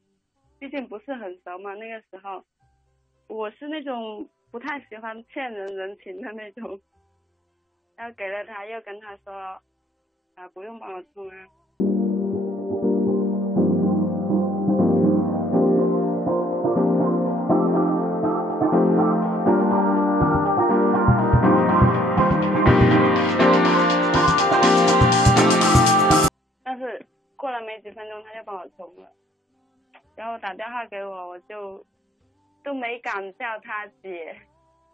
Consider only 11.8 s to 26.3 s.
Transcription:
Already playing: G3 A#3 D4 F4 G4 A#4 D5 F5 A#5
11.83 G4 A#4 F5, open hi-hat
12.09 closed hi-hat
12.21 muted clean electric guitar stroke
12.32 G4 A#4 F5, open hi-hat
12.47 closed hi-hat
12.57 muted clean electric guitar stroke, closed hi-hat
12.70 G4 A#4 F5
12.82 G3 A#3 D4 F4 A#4, open hi-hat
12.95 muted clean electric guitar stroke
13.06 G4 A#4 C5, closed hi-hat
13.31 muted clean electric guitar stroke, open hi-hat
13.45 closed hi-hat
13.56 G2 F3 G3 A#3 C4 D#4 F4 G4 C5 G5, closed hi-hat
13.70 closed hi-hat
13.80 G3 D#4 F4 G4 C5, open hi-hat
14.06 closed hi-hat
14.18 muted clean electric guitar stroke
14.29 G3 D#4 F4 G4 C5, open hi-hat
14.43 closed hi-hat
14.54 muted clean electric guitar stroke, closed hi-hat
14.67 G3 D#4 F4 G4 C5
14.78 G2 F3 A#3 C4 D#4 G4, open hi-hat
14.92 muted clean electric guitar stroke
15.03 G3 D#4 F4 G4 C5 G5, closed hi-hat
15.28 D#5, muted clean electric guitar stroke, open hi-hat
15.43 closed hi-hat
15.52 F3 A#3 C4 D4 F4 G4 A#4 C5, closed hi-hat
15.67 closed hi-hat
15.77 D4 F4 A#4 C5, open hi-hat
16.02 closed hi-hat
16.15 muted clean electric guitar stroke
16.26 D4 F4 A#4 C5, open hi-hat
16.40 closed hi-hat
16.51 muted clean electric guitar stroke, closed hi-hat
16.64 D4 F4 A#4 D5
16.75 F3 A#3 C4 D4 G4, open hi-hat
16.88 muted clean electric guitar stroke
17.00 D4 F4 A#4 C5, closed hi-hat
17.25 muted clean electric guitar stroke, open hi-hat
17.38 closed hi-hat
17.49 F3 A3 C4 D#4 F4 G4 A4, closed hi-hat
17.63 closed hi-hat
17.74 D#4 F4 G4 A4, open hi-hat
17.99 closed hi-hat
18.11 muted clean electric guitar stroke, closed hi-hat
18.23 D#4 F4 G4 A4, open hi-hat
18.37 closed hi-hat
18.48 muted clean electric guitar stroke, closed hi-hat
18.61 D#4 F4 G4 A4
18.72 F3 A3 C4 D#4 G4, open hi-hat
18.85 muted clean electric guitar stroke
18.97 D#4 F4 G4 A4, closed hi-hat
19.11 closed hi-hat
19.21 muted clean electric guitar stroke, open hi-hat
19.35 closed hi-hat
19.46 G3 A#3 D4 F4 G4 A#4, closed hi-hat, shaker
19.60 closed hi-hat, shaker
19.71 F4 G4 A#4, open hi-hat
19.85 shaker
19.96 closed hi-hat, shaker
20.08 muted clean electric guitar stroke, shaker
20.20 F4 G4 A#4, open hi-hat, high conga
20.34 closed hi-hat, high conga, shaker
20.44 G4, muted clean electric guitar stroke, closed hi-hat, shaker
20.57 F4 G4 A#4, shaker
20.69 G3 A#3 D4 F4 A#4, open hi-hat
20.82 muted clean electric guitar stroke, shaker
20.93 F4 G4 A#4, closed hi-hat, shaker
21.08 low conga, shaker
21.18 D#4, muted clean electric guitar stroke, open hi-hat
21.32 closed hi-hat, low conga, shaker
21.43 G2 F3 G3 A#3 C4 D#4 F4 G4 C5, closed hi-hat, shaker
21.58 closed hi-hat, shaker
21.67 G3 D#4 F4 G4 C5, open hi-hat
21.81 low conga, shaker
21.93 closed hi-hat, shaker
22.05 muted clean electric guitar stroke, shaker
22.16 G3 D#4 F4 G4 C5, open hi-hat, high conga
22.30 closed hi-hat, high conga, shaker
22.41 muted clean electric guitar stroke, closed hi-hat, shaker
22.54 G3 D#4 F4 G4 C5, shaker
22.65 G2 F3 A#3 C4 D#4 G4, open hi-hat, low conga
22.79 muted clean electric guitar stroke, low conga, shaker
22.90 G3 D#4 F4 G4 C5, closed hi-hat, shaker
23.05 shaker
23.15 muted clean electric guitar stroke, open hi-hat
23.28 closed hi-hat, shaker
23.39 F3 A#3 C4 D4 F4 G4 A#4 C5 F5, closed hi-hat, shaker
23.53 closed hi-hat, shaker
23.64 D4 F4 A#4 C5, open hi-hat
23.79 shaker
23.90 closed hi-hat, shaker
24.02 muted clean electric guitar stroke, shaker
24.13 D4 F4 A#4 C5, open hi-hat, high conga
24.27 closed hi-hat, high conga, shaker
24.38 G4, muted clean electric guitar stroke, closed hi-hat, shaker
24.51 D4 F4 A#4 C5, shaker
24.62 F3 A#3 C4 D4 G4, open hi-hat
24.76 muted clean electric guitar stroke, shaker
24.87 D4 F4 A#4 C5, closed hi-hat, shaker
25.01 low conga, shaker
25.12 muted clean electric guitar stroke, open hi-hat
25.25 closed hi-hat, low conga, shaker
25.36 F3 A3 C4 D#4 F4 G4 A4, closed hi-hat, shaker
25.50 closed hi-hat, shaker
25.61 D#4 F4 G4 A4, open hi-hat
25.75 low conga, shaker
25.86 closed hi-hat, shaker
25.99 muted clean electric guitar stroke, shaker
26.10 D#4 F4 G4 A4, open hi-hat, high conga
26.23 closed hi-hat, high conga, shaker

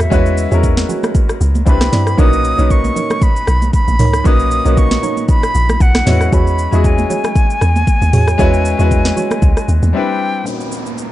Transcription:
Already playing: F#3 G#3 A#3 C#4 E4 F#4
0.00 E5, cross-stick, shaker
0.10 E2 G#3 C#4 E4 F#4 G#4 B4 C#5, kick, shaker
0.26 shaker
0.37 shaker
0.50 E2 G#3 C#4 E4 F#4 G#4 A#4 C#5, shaker
0.63 kick, shaker
0.77 snare, high conga, shaker
0.89 F#4 G#4 C#5, low conga, shaker
1.03 cross-stick, high conga, shaker
1.15 kick, shaker
1.29 cross-stick, shaker
1.41 C#2, shaker
1.55 high conga, shaker
1.66 C2 C4 D4 E4 G4 B4 B5, kick, shaker
1.81 cross-stick, snare, high conga, shaker
1.92 G2 E4 B4 D5, snare, open hi-hat, low conga, shaker
2.07 cross-stick, shaker
2.17 B1 A#2 C#4 D#4 F#4 A#4 B4 C#5 D#6, kick, shaker
2.33 shaker
2.44 shaker
2.57 B1 A#2 C#4 D#4 F#4 A#4 B4 C#5, shaker
2.70 C#6, kick, shaker
2.84 high conga, shaker
2.96 D#4 A#4 C#5, low conga, shaker
3.10 cross-stick, high conga, shaker
3.22 B5, kick, shaker
3.36 shaker
3.47 B1, cross-stick, shaker
3.62 high conga, shaker
3.73 B5, kick, shaker
3.88 A#1, high conga, shaker
3.99 C#2 D#4 A#4 C#5, mid tom, open hi-hat, low conga, shaker
4.13 cross-stick, shaker
4.24 B1 A#2 C#4 D#4 F#4 A#4 B4 C#5 D#6, kick, shaker
4.39 shaker
4.51 shaker
4.64 B1 A#2 C#4 D#4 F#4 A#4 B4 C#5, shaker
4.77 C#6, kick, shaker
4.91 snare, high conga, shaker
5.03 D#4 A#4 C#5, low conga, shaker
5.17 high conga, shaker
5.28 B5, kick, shaker
5.43 cross-stick, shaker
5.55 A#1, shaker
5.69 cross-stick, high conga, shaker
5.80 B1 F#5, kick, shaker
5.95 cross-stick, snare, high conga, shaker
6.05 E2 G#3 C#4 E4 F#4 G#4 B4 C#5, snare, mid tom, open hi-hat, low conga, shaker
6.21 cross-stick, shaker
6.32 E2 F#4 G#4 C#5 B5, kick, shaker
6.47 shaker
6.58 shaker
6.71 E2 G#3 C#4 E4 F#4 G#4 C#5, shaker
6.84 G#5, kick, shaker
6.98 high conga, shaker
7.10 F#4 G#4 C#5, low conga, shaker
7.24 cross-stick, high conga, shaker
7.36 kick, shaker
7.50 shaker
7.61 E2, cross-stick, shaker
7.76 high conga, shaker
7.87 kick, shaker
8.02 D#2, high conga, shaker
8.13 E2 F#4 G#4 C#5, mid tom, open hi-hat, low conga, shaker
8.28 cross-stick, shaker
8.38 E2 G#3 C#4 E4 F#4 G#4 B4 C#5, kick, shaker
8.54 shaker
8.65 shaker
8.78 E2 G#3 C#4 E4 F#4 G#4 B4 C#5, shaker
8.91 kick, shaker
9.05 snare, high conga, shaker
9.16 F#4 G#4 C#5, low conga, shaker
9.31 cross-stick, high conga, shaker
9.42 C#2, kick, shaker
9.57 cross-stick, shaker
9.68 D#2, shaker
9.83 E2, high conga, shaker
9.93 G3 C4 D4 E4 B4 G5
10.43 A#2 C#4 D#4 B5, downlifter, shaker
10.49 F#4 B4
10.60 shaker
10.72 shaker
10.86 shaker
10.98 A#5, shaker

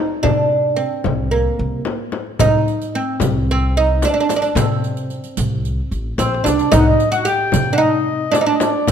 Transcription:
Already playing: D#4
0.11 darbuka ka
0.23 C3 D4, frame drum, darbuka dum
0.52 darbuka ka
0.65 darbuka ka
0.76 C4, darbuka ka
0.93 darbuka ka
1.04 C2, frame drum, darbuka dum
1.31 A#3, darbuka ka
1.59 C2, darbuka ka
1.85 darbuka tek, frame drum
2.12 darbuka tek, frame drum
2.27 darbuka ka
2.39 C2 D#4, riq, darbuka dum, frame drum
2.66 riq, darbuka ka
2.81 riq, darbuka ka
2.95 C4, darbuka ka
3.09 darbuka ka
3.20 C2, riq, frame drum, darbuka dum
3.50 C4, darbuka ka
3.77 D#4
4.02 D4, riq, darbuka tek, frame drum
4.14 D4
4.20 D4
4.29 D4, riq, darbuka tek, frame drum
4.36 D4
4.42 D4, riq, darbuka ka
4.55 C3 C4, riq, frame drum, darbuka dum
4.84 riq, darbuka ka
4.97 riq, darbuka ka
5.10 riq, darbuka ka
5.24 riq, darbuka ka
5.37 C2, riq, darbuka dum
5.65 riq, darbuka ka
5.91 A1, riq, darbuka ka
6.18 A#1 C4 C5, riq, darbuka tek, frame drum
6.34 darbuka ka
6.44 C2 D4 D5, riq, darbuka tek, frame drum
6.59 riq, darbuka ka
6.72 C2 D#4 D#5, riq, frame drum, darbuka dum
6.78 F#5
6.88 D#5
7.00 riq, darbuka ka
7.12 F#4 F#5, riq, darbuka ka
7.25 G4 G5, riq
7.43 darbuka ka
7.52 C3, riq, frame drum
7.56 darbuka dum
7.73 D4 F#5
7.78 D#4 D#5
8.08 darbuka ka
8.32 D4 D5, riq, darbuka tek, frame drum
8.41 D#4
8.46 D4 D5
8.54 D#5
8.60 D5, riq, darbuka tek, frame drum
8.76 darbuka ka
8.87 D#2 C4 C5, riq, frame drum

